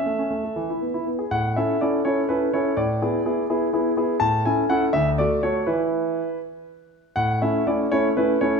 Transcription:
Already playing: E5
0.06 A3
0.19 C#4
0.31 A3
0.44 A4
0.56 E3
0.70 E4
0.81 B3
0.94 E4
1.07 B3
1.19 G#4
1.31 A2 F#5
1.56 C#4 E4 A4 E5
1.81 C#4 E4 A4 D5
2.05 C#4 E4 A4 C#5
2.29 C#4 E4 A4 B4
2.53 C#4 E4 A4 C#5
2.77 A2 D5
3.02 B3 E4 G#4
3.25 B3 E4 G#4
3.50 B3 E4 G#4
3.73 B3 E4 G#4
3.97 B3 E4 G#4
4.20 A2 A5
4.45 C#4 E4 A4 G#5
4.69 C#4 E4 A4 F#5
4.93 D2 E5
5.18 A3 F#4 A4 D5
5.43 A3 F#4 A4 C#5
5.67 E3 E4 B4
7.16 A2 F#5
7.42 A3 C#4 E4 E5
7.67 A3 C#4 E4 D5
7.92 A3 C#4 E4 C#5
8.17 A3 C#4 E4 B4
8.41 A3 C#4 E4 C#5

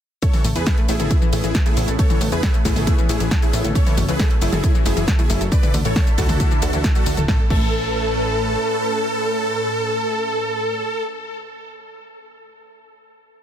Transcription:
0.22 A3 B3 C#4 A4 C#5, kick, closed hi-hat, shaker
0.33 E3, open hi-hat, mid tom, shaker
0.45 A1 A3, open hi-hat, mid tom, shaker
0.56 E2 E3 G#4 B4, closed hi-hat, shaker
0.67 A4, kick, snare, closed hi-hat, shaker
0.78 A3, closed hi-hat
0.89 A1 A3 E4 G#4, open hi-hat, shaker
1.00 A1 A4, closed hi-hat, mid tom, shaker
1.11 A3, kick, closed hi-hat, shaker
1.22 E3, shaker
1.33 A1 A3 E4 G#4, open hi-hat, shaker
1.44 A1 E3, closed hi-hat, shaker
1.55 A4, kick, snare, closed hi-hat, shaker
1.66 A3 E4 G#4, closed hi-hat, mid tom, shaker
1.77 A1 A3, open hi-hat, shaker
1.88 A1 A4, closed hi-hat, shaker
1.99 A3 A4 C#5, kick, closed hi-hat, shaker
2.10 E3, closed hi-hat, mid tom, shaker
2.21 A1 A3, open hi-hat, mid tom, shaker
2.32 E2 E3 G#4 B4, closed hi-hat, shaker
2.43 A4, kick, snare, closed hi-hat, shaker
2.54 A3, closed hi-hat, shaker
2.65 A1 A3 E4 G#4, kick, snare, open hi-hat, shaker
2.76 A1 A4, open hi-hat, mid tom, shaker
2.87 A3, kick, closed hi-hat, shaker
2.98 E3, shaker
3.09 A1 A3 E4 G#4, open hi-hat, shaker
3.20 A1 E3, closed hi-hat, shaker
3.31 A4, kick, snare, closed hi-hat, shaker
3.42 A3 E4 G#4, closed hi-hat, shaker
3.53 A1 A3, open hi-hat, shaker
3.64 A1 A4, closed hi-hat, mid tom, shaker
3.75 F#3 A3 A4 C#5, kick, closed hi-hat, shaker
3.86 E3, open hi-hat, mid tom, shaker
3.97 F#1 A3, open hi-hat, mid tom, shaker
4.08 C#2 E3 G#4 B4, closed hi-hat, shaker
4.20 A4, kick, snare, closed hi-hat, shaker
4.31 A3, closed hi-hat
4.41 F#1 A3 E4 G#4, open hi-hat, shaker
4.53 F#1 A4, closed hi-hat, mid tom, shaker
4.64 A3, kick, closed hi-hat, shaker
4.75 E3, shaker
4.86 F#1 A3 E4 G#4, open hi-hat, shaker
4.97 F#1 E3, closed hi-hat, shaker
5.08 A4, kick, snare, closed hi-hat, shaker
5.19 A3 E4 G#4, closed hi-hat, mid tom, shaker
5.30 F#1 A3, open hi-hat, shaker
5.41 F#1 A4, closed hi-hat, shaker
5.52 D3 A3 D4 E4 A4 B4 D5, kick, closed hi-hat, shaker
5.63 E3, closed hi-hat, mid tom, shaker
5.74 D2 A3, open hi-hat, mid tom, shaker
5.85 A1 E3 A4 C#5, closed hi-hat, shaker
5.96 A4, kick, snare, closed hi-hat, shaker
6.07 A3, closed hi-hat, shaker
6.18 D2 A3 F#4 A4, kick, snare, open hi-hat, shaker
6.29 D2 A4, open hi-hat, mid tom, shaker
6.40 A3, kick, closed hi-hat, shaker
6.51 E3, shaker
6.62 D2 A3 F#4 A4, open hi-hat, shaker
6.73 D2 E3, closed hi-hat, shaker
6.84 A4, kick, snare, closed hi-hat, shaker
6.95 A3 F#4 A4, closed hi-hat, shaker
7.06 D2 A3, open hi-hat, shaker
7.17 D1 A4, closed hi-hat, mid tom, shaker
7.28 A1 A2 A3 C#4 A4 B4, kick, snare
7.50 A1 A3 A4, kick, crash

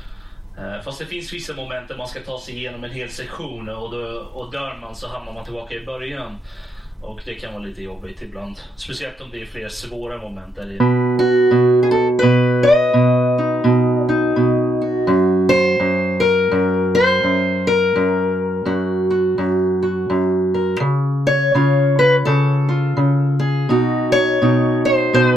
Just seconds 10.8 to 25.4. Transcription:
Already playing: B3 B4
10.80 B2
11.19 F#4
11.51 B2
11.83 G#4
11.91 A4
12.19 B2 B4
12.63 D#5
12.93 B2
13.38 D#4
13.64 B2
14.03 C#5
14.09 D#4
14.36 B2
14.81 F#4
15.07 F#2
15.49 C5
15.80 F#2
16.20 A#4
16.51 F#2
16.95 C5
17.23 F#2
17.67 A#4
17.96 F#2
18.65 F#2 F#4
19.10 F#4
19.38 F#2
19.83 F#4
20.10 F#2
20.54 A#4
20.80 C#3
21.27 C#5
21.54 C#3 F4
21.99 B4
22.25 C#3 A4
22.69 F4
22.97 C#3
23.39 G#4
23.69 B2 D#4 F#4
24.12 C#5
24.42 B2 D#4
24.85 C5
25.13 B2 C5
25.28 B4

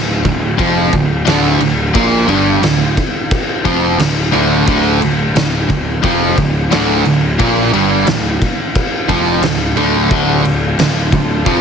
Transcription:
Already playing: D1 D2
0.24 D1 D2, kick, crash
0.57 F1 F2 F3, kick, crash
0.91 D1 D2, kick, crash
1.25 D1 D2 D3, snare, crash
1.60 D1 D2, crash
1.94 A#1 A#2 A#3, kick, crash
2.27 G1 G2 G3, crash
2.62 D1 D2, snare, crash
2.97 kick, crash
3.31 kick, crash
3.64 F1 F2 F3, kick, crash
3.99 D1 D2, snare, crash
4.32 D1 D2 D3, crash
4.66 D1 D2 D3, kick, crash
5.01 D1 D2, crash
5.35 D1 D2, snare, crash
5.69 D1 D2, kick, crash
6.02 F1 F2 F3, kick, crash
6.37 D1 D2, kick, crash
6.71 D1 D2 D3, snare, crash
7.05 D1 D2, crash
7.39 A#1 A#2 A#3, kick, crash
7.72 G1 G2 G3, crash
8.06 D1 D2, snare, crash
8.42 kick, crash
8.75 kick, crash
9.09 F1 F2 F3, kick, crash
9.42 D1 D2, snare, crash
9.77 D1 D2 D3, crash
10.11 D1 D2 D3 D4 F4 A4, kick, crash
10.45 D1 D2, crash
10.78 D1 D2, snare, crash
11.12 D1 D2, kick, crash
11.46 F1 F2 F3, kick, crash

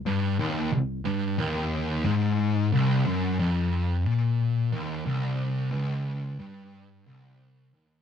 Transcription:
0.06 G2
0.39 D#2
0.73 C2
1.05 G2
1.38 D#2
2.05 G#2
2.73 C2
3.06 F#2
3.39 F2
4.06 A#2
4.72 D#2
5.06 C2
5.72 C#2
6.39 G2
7.06 C2
7.74 D#2

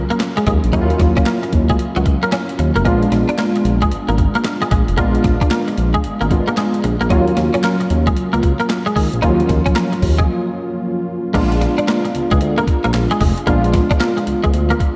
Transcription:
Already playing: F#3 A#3 C#4 F4
0.10 A#3, closed hi-hat
0.20 muted clean electric guitar stroke, snare, clap, closed hi-hat
0.37 G#3, closed hi-hat
0.47 D#2 G#3, kick, closed hi-hat
0.64 A#1, closed hi-hat
0.73 D#2 F#3 A#3 C#4 D#4 E4, kick, closed hi-hat
0.81 F4
0.90 closed hi-hat
0.99 D#2, muted clean electric guitar stroke, kick, snare, closed hi-hat
1.17 C#4, kick, closed hi-hat
1.26 A#3, snare, clap, closed hi-hat
1.43 muted clean electric guitar stroke, closed hi-hat
1.53 D#2, kick, closed hi-hat
1.69 G#3, kick, closed hi-hat
1.79 C#2, closed hi-hat
1.96 C#2 F#3, closed hi-hat
2.06 muted clean electric guitar stroke, kick, closed hi-hat
2.23 A#3, closed hi-hat
2.32 C#4, snare, clap, closed hi-hat
2.49 closed hi-hat
2.59 D#2, muted clean electric guitar stroke, closed hi-hat
2.76 F1 A#3, closed hi-hat
2.85 A#1 G#3 A#3 B3 D4 F4, kick, closed hi-hat
3.03 closed hi-hat
3.12 A#1, muted clean electric guitar stroke, snare, closed hi-hat
3.29 D4, closed hi-hat
3.38 A#3, snare, clap, closed hi-hat
3.56 muted clean electric guitar stroke, closed hi-hat
3.65 A#1, closed hi-hat
3.82 G#3, kick, closed hi-hat
3.92 G#1, closed hi-hat
4.09 G#1 A#3, closed hi-hat
4.18 muted clean electric guitar stroke, kick, closed hi-hat
4.35 A#3, closed hi-hat
4.44 muted clean electric guitar stroke, snare, clap, closed hi-hat
4.62 G#3, closed hi-hat
4.71 A#1 G#3, kick, closed hi-hat
4.88 F1, closed hi-hat
4.97 A#1 G#3 A#3 B3 D4 F4, kick, closed hi-hat
5.15 closed hi-hat
5.24 A#1, muted clean electric guitar stroke, kick, snare, closed hi-hat
5.41 D4, kick, closed hi-hat
5.51 A#3, snare, clap, closed hi-hat
5.68 muted clean electric guitar stroke, closed hi-hat
5.78 A#1, closed hi-hat
5.94 G#3, kick, closed hi-hat
6.04 G#1, closed hi-hat
6.21 G#1 A#3, closed hi-hat
6.30 G#3 B3 D4 F4, muted clean electric guitar stroke, kick, closed hi-hat
6.48 A#3, closed hi-hat
6.57 G#3, snare, clap, closed hi-hat
6.74 closed hi-hat
6.84 A#1, muted clean electric guitar stroke, closed hi-hat
7.01 A#1 A#3, closed hi-hat
7.10 D#2 F#3 A#3 C#4 D#4 F4, kick, closed hi-hat
7.28 closed hi-hat
7.37 D#2, muted clean electric guitar stroke, snare, closed hi-hat
7.54 C#4, closed hi-hat
7.64 A#3, snare, clap, closed hi-hat
7.80 muted clean electric guitar stroke, closed hi-hat
7.90 D#2, closed hi-hat
8.07 G#3, kick, closed hi-hat
8.17 C#2, closed hi-hat
8.33 C#2 A#3, closed hi-hat
8.43 muted clean electric guitar stroke, kick, closed hi-hat
8.60 A#3, closed hi-hat
8.69 muted clean electric guitar stroke, snare, clap, closed hi-hat
8.86 G#3, closed hi-hat
8.96 D#2 G#3, kick, open hi-hat
9.13 A#1, closed hi-hat
9.22 D#2 F3 A#3 C#4 D#4 F4, kick, closed hi-hat
9.28 F#3
9.40 closed hi-hat
9.49 D#2, muted clean electric guitar stroke, kick, snare, closed hi-hat
9.66 C#4, kick, closed hi-hat
9.75 A#3, snare, clap, closed hi-hat
9.92 muted clean electric guitar stroke, closed hi-hat
10.02 D#2, kick, open hi-hat
10.19 G#3, kick, closed hi-hat
11.34 A#1 G#3 A#3 B3 D4 F4, kick, closed hi-hat, crash
11.52 closed hi-hat
11.61 muted clean electric guitar stroke, snare, closed hi-hat
11.78 D4, closed hi-hat
11.88 A#3, snare, clap, closed hi-hat
12.05 muted clean electric guitar stroke, closed hi-hat
12.15 C#2, closed hi-hat
12.31 C#2 G#3, kick, closed hi-hat
12.41 D2, closed hi-hat
12.58 A#3, closed hi-hat
12.67 muted clean electric guitar stroke, kick, closed hi-hat
12.84 A#1 A#3, closed hi-hat
12.94 A#1, muted clean electric guitar stroke, snare, clap, closed hi-hat
13.11 G#3, closed hi-hat
13.21 F1 G#3, kick, open hi-hat
13.38 closed hi-hat
13.47 A#1 G#3 A#3 B3 D4 F4, kick, closed hi-hat
13.64 closed hi-hat
13.74 muted clean electric guitar stroke, kick, snare, closed hi-hat
13.91 D4, kick, closed hi-hat
14.00 A#3, snare, clap, closed hi-hat
14.17 muted clean electric guitar stroke, closed hi-hat
14.27 C#2, closed hi-hat
14.44 C#2 G#3, kick, closed hi-hat
14.54 D2, closed hi-hat
14.70 A#3, closed hi-hat
14.80 muted clean electric guitar stroke, kick, closed hi-hat

